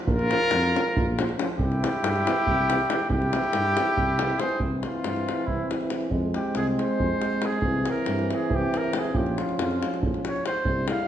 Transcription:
0.06 0.31 A#1 loud
0.06 1.34 F4 loud
0.06 1.34 A#4 loud
0.06 davul low loud
0.19 davul high soft
0.30 0.39 F3 medium
0.30 0.39 C#4 medium
0.30 davul high medium
0.51 0.76 F2 loud
0.51 davul high medium
0.64 davul high soft
0.73 0.83 F3 medium
0.73 0.82 C#4 medium
0.73 davul high medium
0.97 1.31 A#1 medium
0.97 davul low loud
1.15 1.27 F3 medium
1.15 1.24 C#4 medium
1.15 davul high medium
1.29 davul high soft
1.38 1.48 F3 medium
1.38 1.46 C#4 medium
1.38 davul high medium
1.58 1.83 C2 loud
1.58 3.07 E4 loud
1.58 3.05 G4 loud
1.58 davul low medium
1.72 davul high soft
1.81 1.90 E3 medium
1.81 1.90 C4 medium
1.81 davul high medium
2.03 2.27 G2 medium
2.03 davul high medium
2.16 davul high soft
2.26 2.35 E3 medium
2.26 2.35 C4 medium
2.26 davul high medium
2.47 2.81 C2 medium
2.47 davul low medium
2.70 2.78 E3 medium
2.70 2.78 C4 medium
2.70 davul high medium
2.81 davul high soft
2.90 2.99 E3 medium
2.90 2.98 C4 medium
2.90 davul high medium
3.09 3.33 C2 medium
3.09 4.41 G4 loud
3.09 davul low medium
3.14 4.43 E4 medium
3.22 davul high soft
3.33 3.43 E3 medium
3.33 3.42 C4 medium
3.33 davul high medium
3.43 davul high soft
3.53 3.78 G2 medium
3.53 davul high medium
3.65 davul high soft
3.77 3.87 E3 medium
3.77 3.86 C4 medium
3.77 davul high medium
3.97 4.32 C2 medium
3.97 davul low medium
4.19 4.29 E3 medium
4.19 4.29 C4 medium
4.19 davul high medium
4.30 davul high soft
4.40 4.49 E3 medium
4.40 4.49 C4 medium
4.40 4.61 G#4 medium
4.40 4.60 C5 medium
4.40 davul high medium
4.49 davul high soft
4.60 4.85 C2 medium
4.60 6.13 E3 medium
4.60 6.07 C4 medium
4.60 davul low medium
4.83 5.48 F4 medium
4.83 davul high medium
5.04 5.30 G2 medium
5.04 davul high medium
5.16 davul high soft
5.29 davul high medium
5.46 5.61 C2 medium
5.46 5.70 E4 medium
5.46 davul low medium
5.71 davul high medium
5.81 davul high soft
5.90 davul high medium
6.01 davul high soft
6.10 6.35 F2 medium
6.10 7.62 G#3 medium
6.10 7.59 C4 medium
6.10 davul low medium
6.34 6.54 G4 medium
6.34 davul high medium
6.55 6.80 C2 medium
6.55 6.67 G#4 medium
6.55 davul high medium
6.67 davul high soft
6.79 7.47 C5 medium
6.79 davul high soft
6.99 7.12 F2 loud
6.99 davul low medium
7.22 davul high medium
7.33 davul high soft
7.42 7.88 G#4 loud
7.42 davul high medium
7.53 davul high soft
7.61 7.86 C2 medium
7.61 9.16 E3 medium
7.61 9.15 C4 medium
7.61 davul low medium
7.86 davul high medium
7.90 8.29 A#4 medium
8.06 8.31 G2 medium
8.06 davul high medium
8.19 davul high soft
8.30 davul high medium
8.35 8.56 G#4 medium
8.50 8.63 C2 loud
8.50 davul low medium
8.55 8.79 G4 medium
8.74 8.95 A#4 medium
8.74 davul high medium
8.84 davul high soft
8.93 davul high medium
8.98 9.17 G#4 medium
9.04 davul high soft
9.13 9.37 A#1 medium
9.13 10.48 F3 medium
9.13 10.48 C#4 medium
9.13 9.40 G4 medium
9.13 davul low medium
9.26 davul high soft
9.38 9.56 F4 medium
9.38 davul high medium
9.49 davul high soft
9.57 9.83 F2 medium
9.57 9.98 F4 medium
9.57 davul high medium
9.71 davul high soft
9.83 davul high medium
9.94 davul high soft
10.01 10.14 A#1 medium
10.01 davul low medium
10.14 davul high soft
10.25 10.44 C#5 medium
10.25 davul high medium
10.36 davul high soft
10.46 10.86 C5 medium
10.46 davul high medium
10.63 10.89 C2 medium
10.63 11.07 G3 medium
10.63 11.07 E4 medium
10.63 davul low medium
10.88 11.07 F5 medium
10.88 davul high medium

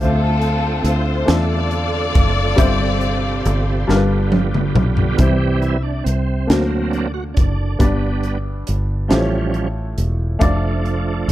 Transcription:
0.00 0.80 D2 loud
0.00 1.23 D3 medium
0.00 2.56 D3 medium
0.00 1.00 A3 medium
0.00 2.54 A3 medium
0.00 1.24 C4 medium
0.00 3.85 C4 medium
0.00 1.01 D4 medium
0.00 1.01 F4 medium
0.00 1.24 F4 medium
0.00 2.57 F4 medium
0.00 2.54 A4 medium
0.00 0.86 A4 loud
0.00 1.02 C5 medium
0.41 closed hi-hat medium
0.84 1.24 D2 medium
0.84 closed hi-hat medium
0.89 1.30 C5 medium
1.25 2.11 E2 medium
1.25 2.31 A3 medium
1.25 2.31 D4 medium
1.25 2.32 F4 medium
1.25 2.32 A4 medium
1.25 snare loud
1.25 closed hi-hat medium
1.30 4.29 F4 medium
1.30 4.29 A4 medium
1.30 4.34 D5 loud
1.71 closed hi-hat soft
2.15 2.55 F#1 medium
2.15 kick loud
2.15 closed hi-hat medium
2.56 3.41 G1 medium
2.56 3.84 G2 medium
2.56 3.87 C3 medium
2.56 3.61 G3 medium
2.56 5.16 G3 medium
2.56 3.62 C4 medium
2.56 5.17 G4 medium
2.56 3.87 C5 medium
2.56 3.62 C5 loud
2.56 3.62 E5 medium
2.56 kick loud
2.56 closed hi-hat loud
3.01 closed hi-hat medium
3.45 3.85 G1 medium
3.45 closed hi-hat medium
3.87 4.72 G1 medium
3.87 5.15 G2 medium
3.87 5.18 D3 medium
3.87 4.92 G3 medium
3.87 5.18 B3 medium
3.87 4.92 D4 medium
3.87 4.93 F4 medium
3.87 5.18 F4 medium
3.87 3.96 A#4 medium
3.87 snare medium
3.96 4.96 B4 medium
4.32 high tom medium
4.54 mid tom medium
4.75 5.15 B1 medium
4.75 mid tom loud
4.97 floor tom medium
5.17 6.02 C2 medium
5.17 6.45 C3 soft
5.17 5.77 E3 soft
5.17 6.22 G3 medium
5.17 5.77 G3 soft
5.17 6.23 C4 medium
5.17 5.78 C4 soft
5.17 6.23 E4 medium
5.17 5.60 G4 medium
5.17 6.24 C5 medium
5.17 kick loud
5.17 closed hi-hat medium
5.62 5.82 E4 medium
5.62 closed hi-hat soft
5.83 6.04 D4 medium
6.04 6.46 C2 medium
6.04 6.49 C4 medium
6.04 closed hi-hat medium
6.47 7.33 D2 medium
6.47 7.76 D3 soft
6.47 7.08 F#3 medium
6.47 7.53 A#3 medium
6.47 7.08 A#3 soft
6.47 7.08 C4 medium
6.47 7.53 D4 soft
6.47 7.54 F#4 soft
6.47 7.54 C5 medium
6.47 snare loud
6.47 closed hi-hat medium
6.90 7.12 D4 medium
6.90 closed hi-hat soft
7.14 7.24 F#4 medium
7.34 7.77 F#1 medium
7.34 7.80 D4 medium
7.34 kick medium
7.34 closed hi-hat medium
7.79 8.63 G1 medium
7.79 9.07 G2 medium
7.79 8.38 G3 soft
7.79 8.84 B3 medium
7.79 8.38 B3 soft
7.79 8.84 D4 medium
7.79 8.39 D4 soft
7.79 8.85 G4 medium
7.79 8.85 D5 medium
7.79 kick loud
7.79 closed hi-hat medium
8.23 closed hi-hat soft
8.67 9.08 G1 medium
8.67 closed hi-hat medium
9.08 9.94 A1 medium
9.08 10.37 A2 medium
9.08 9.68 F3 soft
9.08 9.68 G3 soft
9.08 10.14 A3 medium
9.08 9.68 C#4 medium
9.08 10.15 F4 medium
9.08 10.15 G4 medium
9.08 9.18 C5 medium
9.08 snare loud
9.08 closed hi-hat medium
9.18 10.19 C#5 medium
9.54 closed hi-hat soft
9.98 10.38 E1 medium
9.98 closed hi-hat medium
10.39 11.25 F1 loud
10.39 11.32 F3 soft
10.39 11.32 A3 medium
10.39 11.32 A3 soft
10.39 11.32 D4 medium
10.39 11.32 F4 medium
10.39 11.32 D5 medium
10.39 kick loud
10.39 closed hi-hat medium
10.86 closed hi-hat soft
11.28 11.32 F1 medium

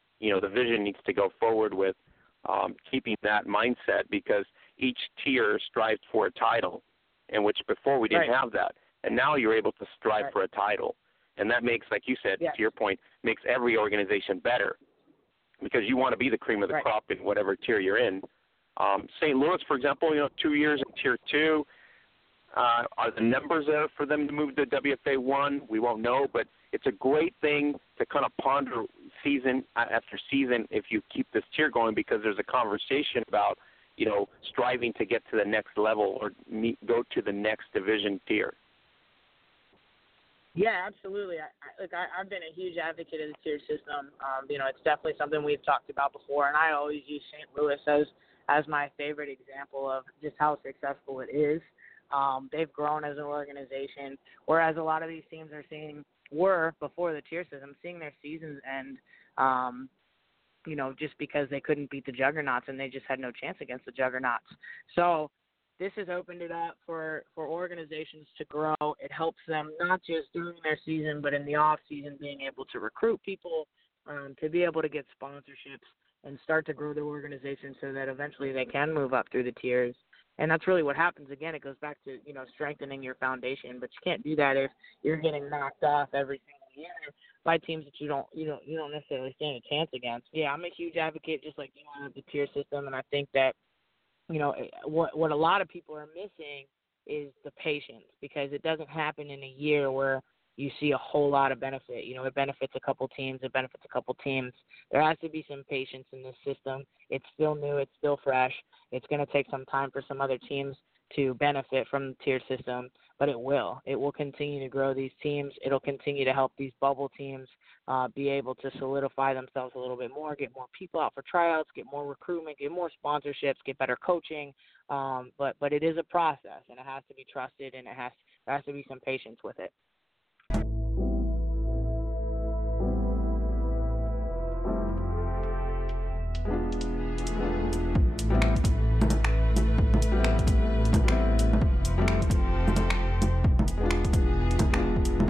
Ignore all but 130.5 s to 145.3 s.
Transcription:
130.50 130.61 E1 medium
130.50 130.62 E3 medium
130.50 130.63 B3 medium
130.50 135.03 E4 medium
130.50 130.62 G#4 medium
130.54 closed hi-hat soft
130.54 low bongo medium
130.61 134.27 A1 medium
130.61 134.29 A3 medium
130.61 137.96 E5 medium
130.79 134.93 B4 medium
130.86 closed hi-hat medium
130.86 cabasa medium
130.97 131.17 G3 medium
130.97 131.18 B3 medium
130.97 131.19 C4 medium
131.02 131.20 E4 medium
131.23 closed hi-hat soft
131.32 closed hi-hat soft
131.69 cabasa soft
131.78 closed hi-hat soft
131.78 cabasa medium
132.23 closed hi-hat soft
132.69 closed hi-hat medium
132.80 134.27 G3 medium
132.80 134.28 B3 medium
132.85 134.29 C4 medium
132.85 134.31 E4 medium
133.06 closed hi-hat soft
133.15 closed hi-hat soft
133.15 cabasa medium
133.52 closed hi-hat soft
133.61 closed hi-hat soft
133.61 cabasa medium
134.06 closed hi-hat soft
134.06 cabasa medium
134.29 136.11 F1 medium
134.29 136.12 F3 medium
134.52 closed hi-hat soft
134.52 cabasa medium
134.65 134.84 G3 medium
134.65 134.85 A3 medium
134.65 134.86 C4 medium
134.69 136.13 C4 medium
134.69 134.87 E4 loud
134.89 closed hi-hat soft
134.94 136.12 G4 medium
134.94 closed hi-hat soft
134.94 cabasa medium
135.12 136.12 A4 medium
135.35 cabasa soft
135.43 closed hi-hat medium
135.43 cabasa medium
135.89 closed hi-hat soft
135.89 cabasa medium
136.12 137.94 E1 medium
136.31 137.95 B3 medium
136.31 closed hi-hat soft
136.31 cabasa medium
136.45 137.35 G#3 medium
136.45 137.37 B3 medium
136.50 137.39 D4 medium
136.50 137.40 F4 medium
136.72 closed hi-hat soft
136.81 142.37 E3 medium
136.81 closed hi-hat soft
136.81 cabasa medium
136.97 137.96 G#4 medium
137.04 swell medium
137.18 closed hi-hat soft
137.27 closed hi-hat soft
137.27 cabasa medium
137.37 137.92 G#3 medium
137.37 137.94 B3 medium
137.42 137.95 D4 medium
137.42 137.96 F4 loud
137.73 closed hi-hat soft
137.73 cabasa medium
137.95 141.60 A1 medium
137.95 141.63 A3 medium
137.95 kick loud
138.19 closed hi-hat medium
138.19 cabasa medium
138.30 138.50 G3 loud
138.30 138.51 B3 medium
138.30 138.52 C4 medium
138.35 138.52 E4 loud
138.42 finger snap loud
138.53 142.37 B4 medium
138.53 kick medium
138.53 closed hi-hat soft
138.64 kick loud
138.64 closed hi-hat medium
138.64 cabasa medium
139.02 low bongo medium
139.02 cabasa soft
139.10 closed hi-hat medium
139.10 low bongo medium
139.10 cabasa medium
139.24 finger snap loud
139.56 closed hi-hat medium
139.56 low bongo medium
139.56 cabasa medium
139.78 kick loud
139.94 low bongo medium
140.02 closed hi-hat medium
140.02 cabasa medium
140.12 141.02 G3 medium
140.12 141.04 B3 medium
140.17 141.06 C4 medium
140.17 141.07 E4 loud
140.24 finger snap loud
140.38 kick medium
140.38 closed hi-hat soft
140.47 kick loud
140.47 closed hi-hat medium
140.47 cabasa medium
140.85 closed hi-hat soft
140.93 kick loud
140.93 closed hi-hat medium
140.93 low bongo medium
140.93 cabasa medium
141.04 141.59 G3 medium
141.04 141.60 B3 medium
141.08 141.62 C4 medium
141.08 141.63 E4 loud
141.08 finger snap loud
141.39 closed hi-hat medium
141.39 cabasa medium
141.53 low bongo medium
141.62 143.43 F1 medium
141.62 143.45 F3 loud
141.62 kick loud
141.85 closed hi-hat medium
141.85 cabasa medium
141.97 142.17 G3 loud
141.97 142.18 A3 medium
141.97 142.19 C4 medium
141.97 143.46 C4 medium
141.97 143.46 A4 medium
142.02 142.19 E4 loud
142.08 finger snap loud
142.21 kick medium
142.21 closed hi-hat soft
142.30 kick loud
142.30 closed hi-hat medium
142.30 cabasa medium
142.38 143.46 G4 medium
142.68 low bongo medium
142.68 cabasa soft
142.76 closed hi-hat medium
142.76 low bongo medium
142.76 cabasa medium
142.90 finger snap loud
143.22 closed hi-hat medium
143.22 low bongo soft
143.22 cabasa medium
143.44 145.26 E1 medium
143.44 kick loud
143.56 145.28 B3 medium
143.56 low bongo medium
143.67 145.29 G#4 medium
143.67 closed hi-hat medium
143.67 cabasa medium
143.78 144.69 G#3 medium
143.78 144.70 B3 medium
143.83 144.72 D4 medium
143.83 144.73 F4 loud
143.91 finger snap loud
144.05 145.29 E3 medium
144.05 kick medium
144.05 closed hi-hat soft
144.13 kick loud
144.13 closed hi-hat medium
144.13 cabasa medium
144.51 closed hi-hat soft
144.59 kick loud
144.59 closed hi-hat medium
144.59 low bongo medium
144.59 cabasa medium
144.70 145.25 G#3 loud
144.70 145.27 B3 medium
144.70 finger snap loud
144.75 145.28 D4 medium
144.75 145.29 F4 loud
144.96 kick medium
145.05 closed hi-hat medium
145.05 cabasa medium
145.20 low bongo medium

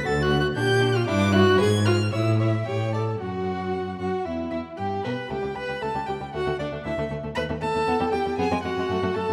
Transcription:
0.05 0.51 D2 medium
0.05 0.13 F#4 medium
0.05 0.23 A4 loud
0.05 0.24 A6 loud
0.22 0.40 F#4 medium
0.22 0.40 F#6 loud
0.31 0.39 F#4 medium
0.40 0.47 F#4 medium
0.40 0.47 F#6 loud
0.56 1.02 A#2 medium
0.56 0.64 D4 medium
0.56 0.97 G4 loud
0.56 0.97 G6 loud
0.81 0.89 D4 medium
0.95 1.08 F4 loud
0.95 1.06 F6 loud
1.07 1.54 G2 loud
1.07 1.34 D4 loud
1.07 1.16 E4 medium
1.07 1.34 D6 loud
1.33 1.41 E4 medium
1.33 1.60 F#4 loud
1.33 1.59 F#6 loud
1.58 2.07 G#2 loud
1.58 1.69 G#4 loud
1.58 1.66 B4 medium
1.58 1.87 G#6 loud
1.85 1.94 F4 loud
1.85 1.93 B4 medium
1.85 2.12 F6 loud
2.12 2.61 A2 loud
2.12 2.40 E4 medium
2.12 2.20 C#5 medium
2.12 2.39 E6 medium
2.39 2.66 E4 medium
2.39 2.48 C#5 medium
2.39 2.67 E5 medium
2.66 3.15 A2 medium
2.66 2.76 G4 medium
2.66 2.92 C#5 medium
2.66 2.95 G5 medium
2.93 3.21 A4 medium
2.93 3.02 D5 medium
2.93 3.20 A5 medium
3.20 3.95 F#2 medium
3.20 3.95 F#4 medium
3.20 3.98 F#4 medium
3.20 3.98 F#5 medium
3.99 4.07 F#2 medium
3.99 4.27 F#4 medium
3.99 4.25 F#5 medium
4.25 4.51 E2 medium
4.25 4.51 E4 medium
4.25 4.33 E5 medium
4.51 4.60 E2 medium
4.51 4.78 E4 medium
4.51 4.60 E4 medium
4.51 4.59 E5 medium
4.77 5.04 G2 medium
4.77 5.03 G4 medium
4.77 5.06 G4 medium
4.77 4.85 G5 medium
5.03 5.13 B2 medium
5.03 5.12 B4 medium
5.03 5.30 B4 medium
5.03 5.32 B5 medium
5.30 5.36 C#2 medium
5.30 5.35 A3 medium
5.30 5.56 G4 medium
5.30 5.57 G5 medium
5.42 5.49 C#2 soft
5.42 5.48 G3 soft
5.55 5.62 C#2 soft
5.55 5.61 G3 soft
5.55 5.81 B4 medium
5.55 5.84 B5 medium
5.69 5.75 C#2 soft
5.69 5.74 G3 soft
5.81 5.88 C#2 medium
5.81 5.87 A3 medium
5.81 5.90 A4 medium
5.81 6.08 A5 loud
5.95 6.01 C#2 medium
5.95 6.00 G3 medium
6.07 6.14 C#2 medium
6.07 6.13 G3 medium
6.07 6.16 G4 medium
6.07 6.33 G5 medium
6.20 6.26 C#2 medium
6.20 6.26 G3 medium
6.33 6.39 D2 medium
6.33 6.38 A3 medium
6.33 6.59 F#4 medium
6.33 6.59 F#5 loud
6.47 6.52 D2 medium
6.47 6.52 A3 medium
6.59 6.65 D2 medium
6.59 6.65 A3 medium
6.59 6.85 D4 medium
6.59 6.67 D5 medium
6.72 6.78 D2 medium
6.72 6.77 A3 medium
6.85 6.90 D2 medium
6.85 6.91 A3 medium
6.85 6.94 E4 medium
6.85 7.10 E5 medium
6.98 7.03 D2 medium
6.98 7.03 A3 medium
7.11 7.16 D2 medium
7.11 7.16 A3 medium
7.24 7.29 D2 medium
7.24 7.29 A3 medium
7.35 7.41 D#2 medium
7.35 7.42 A3 medium
7.35 7.44 B4 medium
7.35 7.43 B5 loud
7.49 7.55 D#2 medium
7.49 7.54 A3 medium
7.61 7.68 D#2 medium
7.61 7.67 A3 medium
7.61 8.14 A4 loud
7.61 8.11 A5 loud
7.75 7.80 D#2 medium
7.75 7.80 A3 medium
7.87 7.93 E2 medium
7.87 7.92 B3 medium
8.00 8.06 E2 medium
8.00 8.05 G3 medium
8.12 8.18 E2 medium
8.12 8.17 G3 medium
8.12 8.38 G4 medium
8.12 8.37 G5 loud
8.25 8.31 E2 medium
8.25 8.30 G3 medium
8.38 8.43 F2 loud
8.38 8.43 B3 medium
8.38 8.46 G#4 loud
8.38 8.63 G#5 loud
8.51 8.56 F2 medium
8.51 8.56 G#3 medium
8.63 8.69 F2 medium
8.63 8.70 G#3 medium
8.63 9.17 F#4 medium
8.63 9.16 F#5 loud
8.77 8.82 F2 medium
8.77 8.83 G#3 medium
8.89 8.94 F#2 medium
8.89 8.96 A3 medium
9.02 9.08 F#2 medium
9.02 9.08 A3 medium
9.14 9.21 F#2 medium
9.14 9.21 A3 medium
9.14 9.33 A4 loud
9.14 9.33 A5 loud
9.28 9.33 F#2 medium
9.28 9.33 A3 medium

